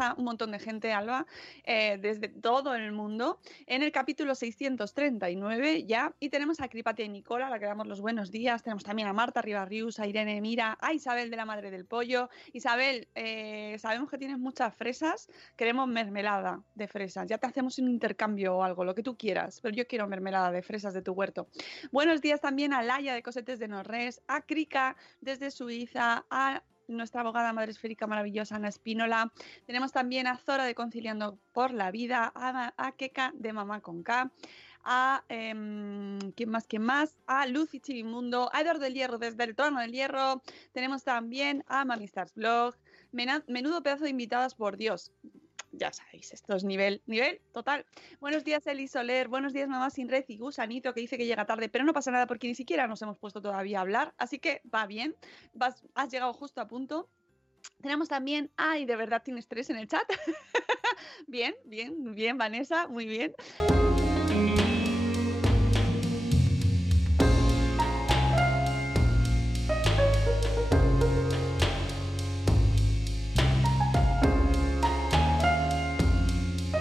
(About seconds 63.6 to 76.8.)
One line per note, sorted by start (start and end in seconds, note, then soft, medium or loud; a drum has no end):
63.60 63.71 G#4 medium
63.68 64.54 F2 medium
63.68 67.16 C#4 medium
63.68 67.16 F4 medium
63.68 67.17 G#4 medium
63.68 67.17 C5 medium
63.68 kick loud
63.68 ride medium
63.73 63.88 G#4 loud
63.88 64.03 F4 loud
63.98 ride medium
64.03 64.15 D#4 loud
64.16 64.29 D#4 loud
64.28 64.43 G#3 medium
64.28 snare soft
64.28 ride medium
64.48 64.62 G#3 medium
64.56 65.42 F#2 loud
64.56 snare loud
64.56 ride medium
64.62 66.31 A#3 loud
64.86 ride medium
65.14 ride medium
65.44 66.30 G#2 medium
65.44 kick loud
65.44 snare medium
65.44 ride medium
65.73 snare medium
65.73 ride medium
65.88 high tom medium
66.03 high tom medium
66.03 ride medium
66.32 67.18 F2 loud
66.32 mid tom loud
66.32 ride medium
66.47 mid tom medium
66.62 mid tom loud
66.62 ride medium
66.91 floor tom loud
66.91 ride medium
67.06 floor tom medium
67.19 68.06 A#1 medium
67.19 70.67 C#4 medium
67.19 70.68 F4 medium
67.19 70.68 G#4 medium
67.19 70.68 C5 medium
67.19 kick loud
67.19 crash loud
67.19 ride medium
67.49 ride medium
67.79 68.07 A#5 medium
67.79 snare soft
67.79 ride medium
68.09 68.94 C2 medium
68.09 68.37 G#5 medium
68.09 snare loud
68.09 ride medium
68.33 68.37 E5 medium
68.38 69.65 F5 loud
68.38 ride medium
68.66 ride medium
68.96 69.81 A#1 medium
68.96 kick medium
68.96 ride medium
69.25 ride medium
69.55 ride medium
69.69 69.98 D#5 medium
69.84 70.70 G#1 medium
69.84 snare loud
69.84 ride medium
69.98 70.27 C#5 loud
70.14 ride medium
70.26 70.55 A#4 medium
70.43 snare soft
70.43 ride medium
70.57 70.99 A#4 medium
70.71 71.57 F1 medium
70.71 74.19 C#4 medium
70.71 74.19 F4 soft
70.71 74.20 G#4 soft
70.71 74.20 C5 medium
70.71 kick loud
70.71 ride medium
71.01 71.58 A#4 medium
71.01 ride medium
71.31 snare soft
71.31 ride medium
71.60 72.45 F#1 medium
71.60 snare loud
71.60 ride medium
71.89 ride medium
72.19 ride medium
72.48 73.33 G#1 medium
72.48 kick loud
72.48 ride medium
72.78 ride medium
73.07 ride medium
73.35 74.21 C2 loud
73.35 snare loud
73.35 ride medium
73.64 73.78 A#5 medium
73.64 ride medium
73.80 73.94 G#5 medium
73.94 74.22 F5 medium
73.94 kick medium
73.94 snare soft
73.94 ride medium
74.22 75.09 C#2 loud
74.22 76.80 C#4 medium
74.22 76.80 F4 medium
74.22 76.80 G#4 medium
74.22 76.80 C5 medium
74.22 kick loud
74.22 ride medium
74.54 ride medium
74.83 75.11 A#5 loud
74.83 snare soft
74.83 ride medium
75.11 75.97 D#2 medium
75.11 75.41 G#5 loud
75.11 snare loud
75.11 ride medium
75.39 75.42 E5 medium
75.39 ride medium
75.44 76.70 F5 loud
75.71 ride medium
75.99 76.80 F2 medium
75.99 kick medium
75.99 ride medium
76.29 ride medium
76.58 ride medium
76.74 76.80 D#5 medium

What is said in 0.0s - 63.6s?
a un montón de gente, Alba, eh, desde todo el mundo. En el capítulo 639 ya. Y tenemos a Cripatia y Nicola, a la que damos los buenos días. Tenemos también a Marta Ribarrius, a Irene Mira, a Isabel de la Madre del Pollo. Isabel, eh, sabemos que tienes muchas fresas. Queremos mermelada de fresas. Ya te hacemos un intercambio o algo, lo que tú quieras. Pero yo quiero mermelada de fresas de tu huerto. Buenos días también a Laia de Cosetes de Norres, a Krika desde Suiza, a nuestra abogada madre esférica maravillosa Ana Espínola. Tenemos también a Zora de Conciliando por la Vida, a, Keka de Mamá con K, a em, ¿quién más? ¿Quién más? A Lucy Chivimundo, a Eduardo del Hierro desde el Trono del Hierro. Tenemos también a Mami Stars Blog. Menudo pedazo de invitadas, por Dios. Ya sabéis, esto es nivel, nivel total. Buenos días, Eli Soler. Buenos días, mamá sin red y Gusanito, que dice que llega tarde, pero no pasa nada porque ni siquiera nos hemos puesto todavía a hablar. Así que va bien. Vas- has llegado justo a punto. Tenemos también, ay, de verdad tienes tres en el chat. bien, bien, bien, Vanessa, muy bien.